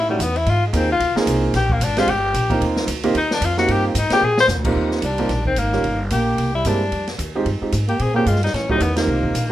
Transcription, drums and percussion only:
0.20 kick, hi-hat pedal, ride
0.36 ride
0.46 kick, ride
0.73 kick, hi-hat pedal, ride
1.00 kick, ride
1.16 snare
1.27 kick, hi-hat pedal, ride
1.54 kick, snare, ride
1.70 kick
1.81 kick, hi-hat pedal, ride
1.97 snare, ride
2.07 kick, ride
2.34 kick, hi-hat pedal, ride
2.50 kick, ride
2.62 ride
2.76 snare
2.88 kick, hi-hat pedal, ride
3.03 ride
3.15 kick, ride
3.31 snare
3.42 kick, hi-hat pedal, ride
3.57 snare
3.68 kick, ride
3.95 kick, hi-hat pedal, ride
4.10 snare, ride
4.38 snare
4.48 snare, hi-hat pedal
4.65 kick, crash
4.76 kick
4.91 snare
5.02 kick, hi-hat pedal, ride
5.18 ride
5.29 kick, snare, ride
5.46 kick
5.56 kick, hi-hat pedal, ride
5.73 snare
5.84 kick, ride
6.10 kick, hi-hat pedal, ride
6.38 kick, ride
6.65 kick, hi-hat pedal, ride
6.92 kick, ride
7.07 snare, ride
7.19 kick, hi-hat pedal, ride
7.46 kick, ride
7.72 kick, hi-hat pedal, ride
7.88 ride
7.99 kick, ride
8.26 kick, hi-hat pedal, ride
8.36 snare
8.43 snare, ride
8.54 kick, snare, ride
8.70 kick
8.80 kick, hi-hat pedal, ride
8.96 snare, ride
9.23 kick
9.35 kick, hi-hat pedal, ride

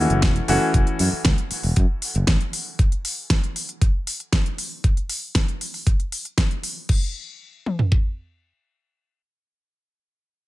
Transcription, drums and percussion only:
0.10 closed hi-hat
0.22 kick, snare, closed hi-hat
0.36 closed hi-hat
0.48 open hi-hat
0.74 kick, closed hi-hat
0.87 closed hi-hat
0.99 open hi-hat
1.25 kick, snare, closed hi-hat
1.38 closed hi-hat
1.51 open hi-hat
1.63 open hi-hat
1.76 kick, closed hi-hat
2.02 open hi-hat
2.15 closed hi-hat
2.27 kick, snare, closed hi-hat
2.41 closed hi-hat
2.53 open hi-hat
2.79 kick, closed hi-hat
2.92 closed hi-hat
3.05 open hi-hat
3.30 kick, snare, closed hi-hat
3.44 closed hi-hat
3.56 open hi-hat
3.69 closed hi-hat
3.82 kick, closed hi-hat
4.07 open hi-hat
4.20 closed hi-hat
4.33 kick, snare, closed hi-hat
4.46 closed hi-hat
4.58 open hi-hat
4.84 kick, closed hi-hat
4.97 closed hi-hat
5.09 open hi-hat
5.35 kick, snare, closed hi-hat
5.48 closed hi-hat
5.61 open hi-hat
5.74 open hi-hat
5.87 kick, closed hi-hat
6.00 closed hi-hat
6.12 open hi-hat
6.25 closed hi-hat
6.38 kick, snare, closed hi-hat
6.51 closed hi-hat
6.63 open hi-hat
6.89 kick, crash
7.66 mid tom
7.79 floor tom
7.92 kick

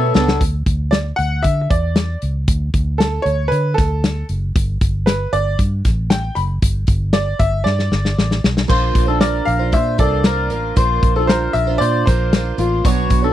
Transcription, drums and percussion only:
0.15 snare
0.28 snare
0.41 kick, closed hi-hat
0.66 kick, closed hi-hat
0.93 snare, closed hi-hat
1.18 closed hi-hat
1.44 kick, closed hi-hat
1.71 kick, closed hi-hat
1.96 snare, closed hi-hat
2.22 closed hi-hat
2.48 kick, closed hi-hat
2.74 kick, closed hi-hat
3.00 snare, closed hi-hat
3.26 closed hi-hat
3.52 closed hi-hat
3.78 kick, snare, closed hi-hat
4.04 snare, closed hi-hat
4.29 closed hi-hat
4.56 kick, closed hi-hat
4.81 kick, closed hi-hat
5.07 snare, closed hi-hat
5.33 closed hi-hat
5.59 kick, closed hi-hat
5.85 kick, snare, closed hi-hat
6.10 snare, closed hi-hat
6.36 closed hi-hat
6.62 kick, closed hi-hat
6.87 kick, closed hi-hat
7.13 snare, closed hi-hat
7.39 kick, closed hi-hat
7.66 snare
7.79 snare
7.92 snare
8.05 snare
8.18 snare
8.31 snare
8.44 snare
8.57 snare
8.70 kick, crash
8.95 kick, closed hi-hat
9.21 snare, closed hi-hat
9.48 closed hi-hat
9.72 kick, closed hi-hat
9.99 kick, closed hi-hat
10.24 snare, closed hi-hat
10.50 closed hi-hat
10.77 kick, closed hi-hat
11.03 kick, closed hi-hat
11.29 snare, closed hi-hat
11.55 closed hi-hat
11.81 closed hi-hat
12.07 kick, snare, closed hi-hat
12.33 snare, closed hi-hat
12.58 closed hi-hat
12.85 kick, closed hi-hat
13.10 kick, closed hi-hat

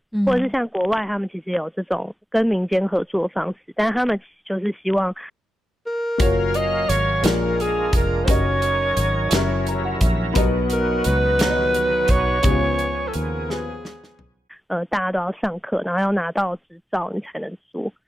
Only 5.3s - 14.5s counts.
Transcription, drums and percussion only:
6.20 kick, closed hi-hat
6.54 closed hi-hat
6.89 closed hi-hat
7.24 snare, closed hi-hat
7.60 closed hi-hat
7.93 kick, closed hi-hat
8.28 kick, closed hi-hat
8.62 closed hi-hat
8.97 closed hi-hat
9.31 snare, closed hi-hat
9.67 closed hi-hat
10.01 kick, closed hi-hat
10.35 kick, closed hi-hat
10.70 closed hi-hat
11.04 closed hi-hat
11.39 snare, closed hi-hat
11.74 closed hi-hat
12.08 kick, closed hi-hat
12.43 kick, closed hi-hat
12.79 closed hi-hat
13.14 closed hi-hat
13.50 snare
13.85 snare
14.04 snare
14.19 floor tom

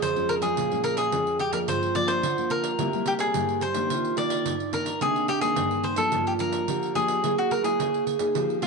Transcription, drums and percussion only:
0.02 pandeiro
0.16 pandeiro
0.29 pandeiro
0.42 pandeiro
0.57 pandeiro
0.71 pandeiro
0.84 pandeiro
0.97 pandeiro
1.12 pandeiro
1.27 pandeiro
1.39 pandeiro
1.53 pandeiro
1.68 pandeiro
1.83 pandeiro
1.95 pandeiro
2.08 pandeiro
2.23 pandeiro
2.38 pandeiro
2.50 pandeiro
2.64 pandeiro
2.79 pandeiro
2.93 pandeiro
3.06 pandeiro
3.19 pandeiro
3.34 pandeiro
3.49 pandeiro
3.61 pandeiro
3.74 pandeiro
3.90 pandeiro
4.05 pandeiro
4.17 pandeiro
4.30 pandeiro
4.46 pandeiro
4.60 pandeiro
4.73 pandeiro
4.86 pandeiro
5.01 pandeiro
5.16 pandeiro
5.28 pandeiro
5.41 pandeiro
5.56 pandeiro
5.71 pandeiro
5.83 pandeiro
5.96 pandeiro
6.12 pandeiro
6.27 pandeiro
6.39 pandeiro
6.52 pandeiro
6.68 pandeiro
6.83 pandeiro
6.95 pandeiro
7.08 pandeiro
7.24 pandeiro
7.39 pandeiro
7.51 pandeiro
7.64 pandeiro
7.80 pandeiro
7.94 pandeiro
8.07 pandeiro
8.19 pandeiro
8.35 pandeiro
8.50 pandeiro
8.62 pandeiro

